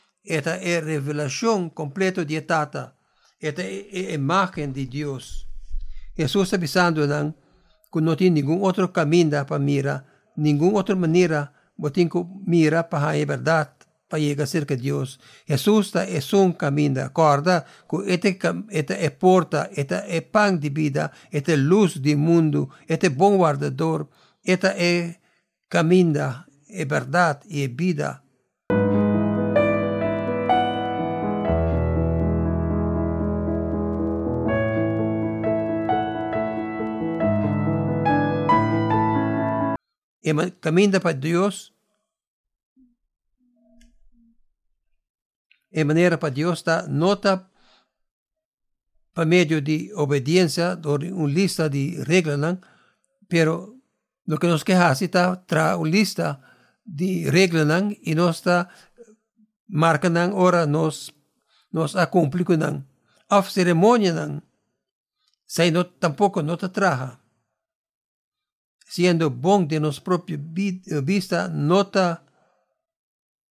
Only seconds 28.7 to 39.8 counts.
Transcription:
<<
  \new Staff \with { instrumentName = "Grand piano" } { \time 12/8 \key e \mixolydian \tempo 4. = 44 b'4 d''8 e''8 fis''4 e''4. r4. | cis''4 e''8 fis''8 e''4 e''4 gis''8 b''8 a''4 | }
  \new Staff \with { instrumentName = "Grand piano" } { \time 12/8 \key e \mixolydian gis,16 gis16 e16 b16 e'16 b16 e'16 b16 e'16 b16 e16 gis16 e,16 b,16 e16 gis16 e'16 gis16 e'16 gis16 e'16 gis16 e16 b,16 | a,16 e16 a16 e'16 a16 e'16 a16 e'16 a16 e'16 a16 e16 gis,16 d16 e16 b16 d'16 b16 a,16 e16 a16 cis'16 e'16 cis'16 | }
>>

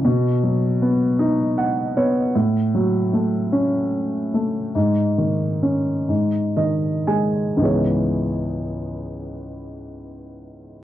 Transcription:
<<
  \new Staff \with { instrumentName = "Grand piano" } { \time 6/8 \key cis \minor \tempo 4. = 47 r2 fis''8 cis''8 | r2. | r2 dis''8 gis''8 | r2. | }
  \new Staff \with { instrumentName = "Grand piano" } { \clef bass \time 6/8 \key cis \minor b,8 fis8 b8 dis'4 b8 | a,8 fis8 a8 cis'4 a8 | gis,8 dis8 cis'8 gis,8 dis8 gis8 | <cis, gis, e b gis' cis''>2. | }
>>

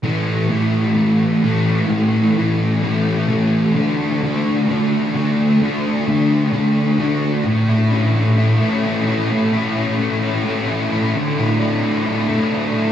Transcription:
\new Staff \with { instrumentName = "Distorted electric guitar" } { \time 4/4 \key a \major \tempo 4 = 130 <a, e a>4 <a, e a>4 <a, e a>4 <a, e a>4 | <a, e a>4 <a, e a>4 <a, e a>4 <a, e a>4 | <d a d'>4 <d a d'>4 <d a d'>4 <d a d'>4 | <d a d'>4 <d a d'>4 <d a d'>4 <d a d'>4 |
a,8 e'8 cis'8 a8 e'8 a8 cis'8 e'8 | a,8 e'8 cis'8 a8 e'8 a8 cis'8 e'8 | d8 e'8 d'8 a8 e'8 a8 d'8 e'8 | }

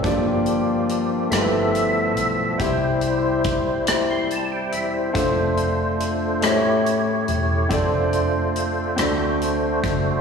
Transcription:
<<
  \new Staff \with { instrumentName = "Grand piano" } { \time 6/8 \key g \dorian \tempo 4. = 47 << { a'16 r2 r8. | r2. | r2. | r2. | } \\ { <bes d' f' g' d''>4 r8 <a e' f' g' bes' b'>4 r8 | <e' g' c''>4 r8 <e' g' c''>4 r8 | <a c' d' f' c''>4 r8 <a cis' e' g' c'' cis''>4 r8 | <c' d' f' a' d''>4 r8 <c' d' fis' a' d''>4 r8 | } >> }
  \new Staff \with { instrumentName = "Grand piano" } { \clef bass \time 6/8 \key g \dorian g,4. g,4. | c4. r4. | r4. a,4. | r4. d4. | }
  \new Staff \with { instrumentName = "Tonewheel organ" } { \time 6/8 \key g \dorian << { r2. | r4. r16 c'''16 a''16 g''16 e''16 c''16~ | c''16 r2 r8. | r2. | } \\ { <f bes d' g'>4. <f b g' a' e''>4. | <g c' e' c''>2. | <aes a d' f' c''>4. <a e' g' cis''>4. | <a d' f' c''>4. <a d' fis' c''>4. | } >> }
  \new Staff \with { instrumentName = "Fingered electric bass" } { \clef bass \time 6/8 \key g \dorian g,,4. g,,4 b,,8 | c,2~ c,8 e,,8 | f,,4. a,,4 e,,8 | f,,4. d,4 fis,,8 | }
  \new DrumStaff \with { instrumentName = "Drums" } \drummode { \time 6/8 <hh bd>8 hh8 hh8 <hh ss>8 hh8 hh8 | <hh bd>8 hh8 <hh bd>8 <hh ss>8 hh8 hh8 | <hh bd>8 hh8 hh8 <hh ss>8 hh8 hh8 | <hh bd>8 hh8 hh8 <hh ss>8 hh8 <hh bd>8 | }
>>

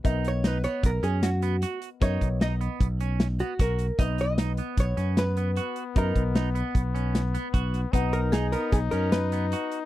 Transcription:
<<
  \new Staff \with { instrumentName = "Grand piano" } { \time 5/4 \key b \major \tempo 4 = 152 <b ais' dis''>1~ <b ais' dis''>4 | <b ais' dis''>1~ <b ais' dis''>4 | <b b' dis''>1~ <b b' dis''>4 | <b ais' dis''>1~ <b ais' dis''>4 |
<b b' fis''>1~ <b b' fis''>4 | }
  \new Staff \with { instrumentName = "Hollow-body jazz guitar" } { \time 5/4 \key b \major r8 cis''8 b'8 cis''8 ais'8 gis'8 fis'4. r8 | cis''4 dis''4 r4. fis'8 ais'4 | dis''8 dis''4. cis''4 b'2 | ais'4 r1 |
r8 ais'8 gis'8 ais'8 gis'8 ais'8 b'2 | }
  \new Staff \with { instrumentName = "Clean electric guitar" } { \time 5/4 \key b \major dis'4 dis'8 b4 cis'4 b8 fis'4 | dis'4 dis'8 b4 cis'4 b8 fis'4 | dis'4 dis'8 b4 cis'4 b8 fis'4 | dis'4 dis'8 b4 cis'4 b8 fis'4 |
dis'4 dis'8 b4 cis'4 b8 fis'4 | }
  \new Staff \with { instrumentName = "Flugelhorn" } { \time 5/4 \key b \major r1 r4 | r1 r4 | b1~ b4~ | b1~ b4 |
dis'1~ dis'4 | }
  \new Staff \with { instrumentName = "Fingered electric bass" } { \clef bass \time 5/4 \key b \major b,,2 b,,8 fis,2 r8 | fis,8 b,,4. b,,2 b,,4 | b,,2 b,,8 fis,2 r8 | fis,8 b,,4. b,,2 b,,4 |
b,,2 b,,8 fis,2 r8 | }
  \new DrumStaff \with { instrumentName = "Drums" } \drummode { \time 5/4 <hh bd>8 hh8 <hh sn>8 <hh sn>8 <hh bd>8 hh8 <hh sn>8 hh8 <hh sn>8 hh8 | <hh bd>8 <hh bd>8 <hh sn>8 hh8 <hh bd>8 hh8 <hh sn>8 hh8 <hh bd sn>8 hh8 | <hh bd>8 hh8 <hh sn>8 hh8 <hh bd>8 <hh sn>8 <hh sn>8 hh8 hh8 hh8 | <hh bd>8 <hh bd>8 <hh sn>8 hh8 <hh bd>8 hh8 <hh sn>8 <hh sn>8 <hh bd>8 <hh sn>8 |
<hh bd>8 hh8 <hh sn>8 hh8 <hh bd sn>8 hh8 <hh sn>8 hh8 hh8 hh8 | }
>>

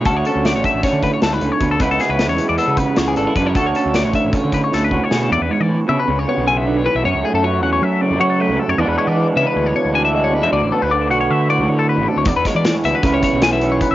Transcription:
<<
  \new Staff \with { instrumentName = "Clean electric guitar" } { \time 9/8 \key d \lydian \tempo 4. = 103 a'16 cis''16 a'8 d''16 cis''16 e''8 cis''8 b'16 cis''16 a'16 b'8 cis''8 a'16 | b'16 a'16 gis'16 b'8 cis''8 d''16 a'8 b'8 cis''16 gis'16 a'8 b'16 cis''16 | a'16 cis''16 a'8 d''16 cis''16 e''8 cis''8 b'16 cis''16 a'16 b'8 cis''8 a'16 | d''16 b'16 cis''16 d''8 r16 e''16 b'8 cis''16 cis''8 gis''16 e''8 cis''16 b'16 e''16 |
cis''8 gis'16 a'16 cis''8 fis''16 cis''16 e''8 d''8 cis''16 a'16 b'8 a'16 cis''16 | d''16 b'16 cis''16 d''8 r16 e''16 b'8 cis''16 cis''8 gis''16 e''8 cis''16 b'16 e''16 | d''8 a'16 b'16 d''8 fis''16 cis''16 e''8 d''8 cis''16 a'16 b'8 a'16 cis''16 | d''16 b'16 cis''16 d''8 r16 e''16 b'8 cis''16 cis''8 gis''16 e''8 cis''16 b'16 e''16 | }
  \new Staff \with { instrumentName = "Clean electric guitar" } { \clef bass \time 9/8 \key d \lydian << { fis'8 cis'8 a4 cis'2~ cis'8 | <e gis b e'>8 b8 gis4 b4. d'16 e'16 d'16 e'16 | fis'8 cis'8 a4 cis'4. fis'8 gis'8 | r2 r8 b2 |
r8 a4 cis'4. fis'8 a4 | <e gis b d'>8 gis4 b4. d'8 gis4 | r8 b4 fis'2. | r8 gis4 b8 <e b cis' e'>8 b4 cis'4 | } \\ { <d, d>4. d4 a,8 gis,8 a,8 b,8 | cis4. e4 cis4. cis8 | d,4. d4 a,4. d,8 | e,8 gis,8 a,8 b,8 cis4 cis8 d8 e8 |
fis,4 fis4. cis4. fis,8 | e,4 e4. b,4. e,8 | d,4 d4. a,4. d,8 | e,4 e4 cis4 e4. | } >> }
  \new Staff \with { instrumentName = "Fingered electric bass" } { \clef bass \time 9/8 \key d \lydian d,8 r16 d,8 a,,16 r16 a,,16 r16 d8 r16 d,8 cis,16 r16 d,8 | cis,8 r16 cis,8 e,16 r16 e,16 r16 cis8 r16 cis,8 gis,,16 r16 fis,8 | d,8 r16 d,8 a,,16 r16 a,,16 r16 d8 r16 d,8 cis,16 r16 b,8 | e,16 e,16 r16 e8 r16 cis16 r16 cis,8 r16 b,,4. b,,16 |
fis,16 cis,16 r16 fis,8. e,8 fis8. fis,16 fis8. cis,16 r16 fis,16 | e,16 e,16 r16 e8 r16 cis16 r16 d,8 r16 d,4. e,16 | d,16 a,,16 r16 d,8. b,,8 d8. d,16 d8. a,,16 r16 d,16 | e,16 e,16 r16 e8 r16 d,16 r16 cis,8 r16 b,,4. b,,16 | }
  \new DrumStaff \with { instrumentName = "Drums" } \drummode { \time 9/8 <hh bd>8 hh8 <hh sn>8 <hh bd>8 <hh bd sn>8 <hh bd>8 <hh sn>8 hh8 <hh bd>8 | <hh bd>8 <hh sn>8 <hh sn>8 hh8 hh8 <hh bd>8 <hh sn>8 hh8 <hh bd>8 | <hh bd>8 hh8 <hh sn>8 <hh bd>8 <hh bd>8 <hh bd>8 sn8 bd8 sn8 | r4 r4 r4 r4. |
r4 r4 r4 r4. | r4 r4 r4 r4. | r4 r4 r4 r4. | <hh bd>8 <hh bd sn>8 <hh sn>8 hh8 <hh bd>8 <hh bd>8 <hh sn>8 hh8 <hh bd>8 | }
>>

